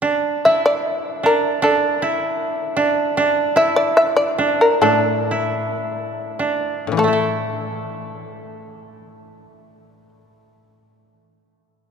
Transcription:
0.02 1.23 D4 medium
0.45 2.02 E4 medium
0.45 0.64 E5 medium
0.66 1.21 D5 medium
1.23 1.62 D4 medium
1.23 1.62 A#4 medium
1.62 2.76 D4 medium
1.62 2.75 A4 medium
2.02 3.55 E4 medium
2.77 3.17 D4 medium
3.17 4.38 D4 medium
3.56 5.31 E4 medium
3.56 3.76 E5 medium
3.76 3.96 D5 medium
3.97 4.16 E5 medium
4.17 4.58 D5 medium
4.38 4.82 D4 medium
4.61 4.81 A#4 medium
4.81 6.86 A2 soft
4.81 6.39 D4 medium
4.81 5.78 A4 medium
5.31 7.07 E4 soft
6.39 8.82 D4 soft
6.87 10.25 A2 soft
6.92 10.30 E3 soft
6.97 10.11 A3 soft
6.97 10.09 A4 medium
7.04 10.14 A3 soft
7.04 10.18 E4 soft
7.13 10.23 A4 soft

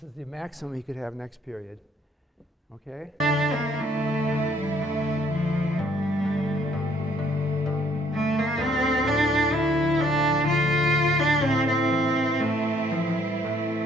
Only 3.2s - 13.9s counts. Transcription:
3.20 5.74 F2 medium
3.20 5.74 D3 medium
3.20 4.70 C4 soft
3.20 3.54 D4 medium
3.20 4.51 D4 soft
3.20 5.74 E4 medium
3.20 4.24 F4 soft
3.29 3.79 D3 soft
3.53 3.81 A#3 medium
3.80 4.31 D3 soft
3.80 4.56 A3 medium
4.32 4.81 D3 soft
4.58 4.84 G3 medium
4.82 5.82 D3 soft
4.82 5.30 A3 medium
5.31 5.80 F3 medium
5.76 6.72 G2 medium
5.76 8.54 A#2 medium
5.76 8.54 G3 medium
5.76 7.19 G3 medium
5.76 8.54 A3 medium
6.25 7.17 D3 soft
6.73 7.65 G2 medium
7.19 8.62 D3 soft
7.66 8.62 G2 medium
8.14 8.41 A3 medium
8.39 8.62 A#3 medium
8.58 11.45 D2 medium
8.58 11.38 D2 medium
8.58 13.86 A2 medium
8.58 11.38 F3 medium
8.58 9.09 C4 loud
9.04 9.55 A2 soft
9.04 9.55 D4 loud
9.51 10.43 D3 medium
9.51 10.02 E4 medium
9.98 10.49 F3 medium
9.98 10.46 D4 loud
10.44 11.45 D3 medium
10.44 11.21 F4 loud
11.20 11.45 D4 medium
11.41 12.39 A2 medium
11.41 13.86 C4 medium
11.41 11.66 C4 loud
11.41 13.86 E4 medium
11.67 12.41 C4 medium
11.90 12.89 E3 soft
12.40 13.43 A2 soft
12.40 12.92 A3 medium
12.91 13.86 E3 soft
12.91 13.18 F3 medium
13.17 13.45 G3 medium
13.44 13.86 A2 soft
13.44 13.86 A3 medium

